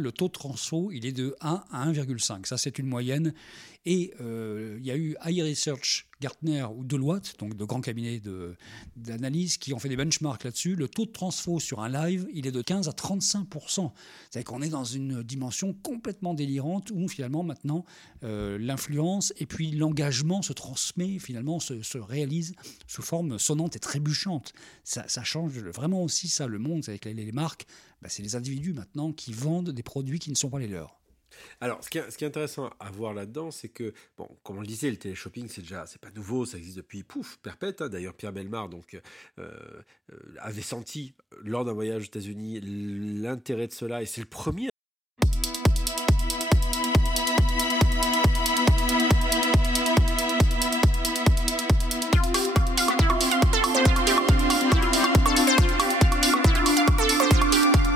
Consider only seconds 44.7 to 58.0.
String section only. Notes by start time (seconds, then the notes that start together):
45.22 B3 E4
45.67 E5
45.86 B5
52.13 C4
52.24 F4
52.51 F5
52.75 C6
56.07 D6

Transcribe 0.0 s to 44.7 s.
Le taux de transfo, il est de 1 à 1,5. Ça, c'est une moyenne. Et euh, il y a eu iResearch Gartner ou Deloitte, donc de grands cabinets d'analyse, qui ont fait des benchmarks là-dessus. Le taux de transfo sur un live, il est de 15 à 35% C'est-à-dire qu'on est dans une dimension complètement délirante où finalement maintenant euh, l'influence et puis l'engagement se transmet, finalement se, réalise sous forme sonnante et trébuchante. Ça, change vraiment aussi ça, le monde, avec les, les marques. Bah, c'est les individus maintenant qui vendent des produits qui ne sont pas les leurs. Alors, ce qui, est, intéressant à voir là-dedans, c'est que, bon, comme on le disait, le téléshopping, c'est déjà, c'est pas nouveau, ça existe depuis, pouf, perpète. Hein. D'ailleurs, Pierre Belmar, donc, euh, euh, avait senti, lors d'un voyage aux États-Unis, l'intérêt de cela, et c'est le premier